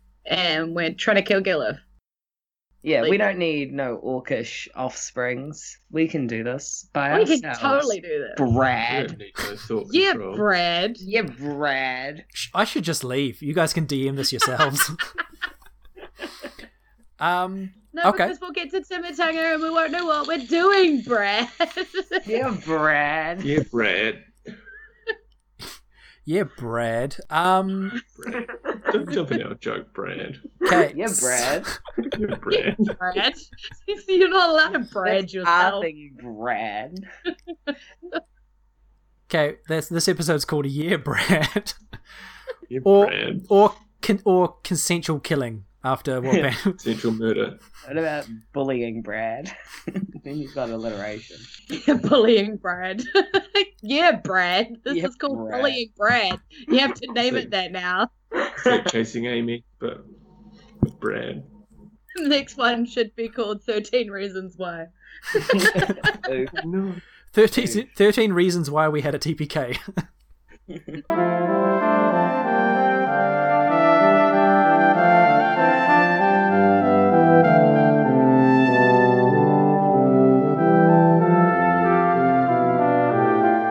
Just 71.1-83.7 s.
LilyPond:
<<
  \new Staff \with { instrumentName = "Trumpet" } { \time 4/4 \key f \major \tempo 4 = 95 r8 c''4 a''8 g''4 f''4 | e''4 g''8. g''16 f''8. g''16 a''4 | g''8 f''8 e''8 g''8 f''8 g''8 a''4~ | a''4. r8 e''4 g''8 a''8 |
f''2. g''4 | }
  \new Staff \with { instrumentName = "Flugelhorn" } { \time 4/4 \key f \major f'8 e'8 d'8 c'8 bes8 c'8 d'4~ | d'2 a4 c'8 d'8 | r1 | r1 |
a'4 g'8 f'8 e'8 d'8 g'8 f'8 | }
  \new Staff \with { instrumentName = "Euphonium" } { \clef bass \time 4/4 \key f \major f8 g8 a8 f8 g4 d4 | e8 g8 g8 e8 f8 d8 e8 f8 | g4 b4 a4. r8 | g2. g4 |
r1 | }
  \new Staff \with { instrumentName = "Bass trombone" } { \clef bass \time 4/4 \key f \major r1 | r1 | r8 g,4 e8 d4 c4 | b,4 d8. d16 c8. d16 e4 |
f8 f,4 c8 b,4 a,4 | }
>>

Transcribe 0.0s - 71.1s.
and we're trying to kill Gilif. Yeah, we don't need no orcish offsprings. We can do this by We ourselves. can totally do this. Brad. don't no Yeah, control. Brad. Yeah, Brad. I should just leave. You guys can DM this yourselves. um, No, Okay. because we'll get to Timatanga and we won't know what we're doing, Brad. Yeah, Brad. Yeah, Brad. yeah, Brad. Um, Don't jump in our joke, Brad. okay. Yeah, Brad. Yeah, Brad. Brad. You're not allowed to Brad That's yourself. our thing, Brad. Okay, this this episode's called a year, Brad, Yeah, Or- Brad. or con- or consensual killing after what? ban- Central murder. What about bullying Brad? then you've got alliteration. Yeah, bullying Brad. yeah, Brad. This Yeah, is called Brad. bullying Brad. You have to name it that now. It's like chasing Amy, but with Brad. Next one should be called 13 Reasons Why. No. 13, 13 reasons why we had a TPK.